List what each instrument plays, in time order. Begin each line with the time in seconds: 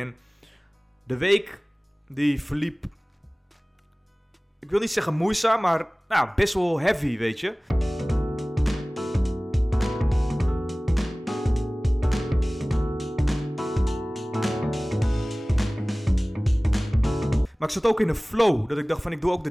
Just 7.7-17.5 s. Already playing: tine electric piano B3 D4 F#4 A4 F#5
7.70 cello E2, tine electric piano E5, kick
7.81 tine electric piano D5, open hi-hat
7.99 cello C#2, tine electric piano B4, closed hi-hat
8.10 cello D2, tine electric piano B3 E4 F#4 A4, kick, closed hi-hat
8.38 cello D3, closed hi-hat
8.57 cello D3, kick, closed hi-hat
8.67 snare, clap, closed hi-hat
8.96 cello F#2, tine electric piano B3 E4 F#4 A4, open hi-hat
9.15 cello F#2, kick, closed hi-hat
9.25 closed hi-hat
9.54 cello A2, kick, closed hi-hat
9.72 cello A2, tine electric piano B3 E4 F#4 A4, kick, closed hi-hat
9.80 cello D2, tine electric piano B4 B5, snare, clap, closed hi-hat
10.01 cello D2, tine electric piano G#5, kick
10.12 tine electric piano F#5, kick, open hi-hat
10.30 cello D2, closed hi-hat
10.40 cello E2, tine electric piano B3 D4 F#4 G#4, kick, closed hi-hat
10.48 tine electric piano A4
10.69 cello E3, closed hi-hat
10.88 cello E3, kick, closed hi-hat
10.98 snare, clap, closed hi-hat
11.27 cello A2, tine electric piano B3 D4 F#4 G#4, snare, open hi-hat
11.46 cello A2, kick, closed hi-hat
11.56 closed hi-hat
11.85 cello B2, kick, closed hi-hat
12.03 cello B2, tine electric piano B3 D4 F#4 A4, kick, closed hi-hat
12.13 cello E2, snare, clap, closed hi-hat
12.32 cello E2, kick
12.42 open hi-hat
12.61 cello C#2, closed hi-hat
12.71 cello D2, tine electric piano B3 E4 F#4 A4, kick, closed hi-hat, tambourine
13.00 cello D3, closed hi-hat, tambourine
13.19 cello D3, kick, closed hi-hat
13.28 snare, clap, closed hi-hat, tambourine
13.58 cello F#2, tine electric piano B3 E4 F#4 A4 B5, open hi-hat
13.76 cello F#2, kick, closed hi-hat
13.87 tine electric piano A5, closed hi-hat, tambourine
14.16 cello A2, closed hi-hat, tambourine
14.34 cello A2, tine electric piano B3 E4 F#4 A4 G#5, closed hi-hat
14.44 cello D2, tine electric piano C#5 F#5, snare, clap, closed hi-hat, tambourine
14.63 cello D2, tine electric piano D5
14.73 open hi-hat, tambourine
14.92 cello G#2, tine electric piano B4, closed hi-hat
15.02 cello A2, tine electric piano C#4 E4 G#4 B4, kick, closed hi-hat, crash, tambourine
15.31 closed hi-hat, tambourine
15.50 cello G#2, kick, closed hi-hat
15.59 cello G#2, snare, clap, closed hi-hat, tambourine
15.78 cello G#2
15.89 snare, open hi-hat
16.07 cello F#2, kick, closed hi-hat
16.17 closed hi-hat, tambourine
16.36 cello G#2
16.46 kick, closed hi-hat, tambourine
16.65 cello G#2, kick, closed hi-hat
16.74 snare, clap, closed hi-hat, tambourine
16.94 cello A2, kick
17.04 cello D2, tine electric piano C#4 E4 F#4 A4, open hi-hat, tambourine
17.22 cello C#2, closed hi-hat
17.33 cello D2, kick, closed hi-hat, tambourine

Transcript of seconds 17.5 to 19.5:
Maar ik zat ook in een flow, dat ik dacht van ik doe ook de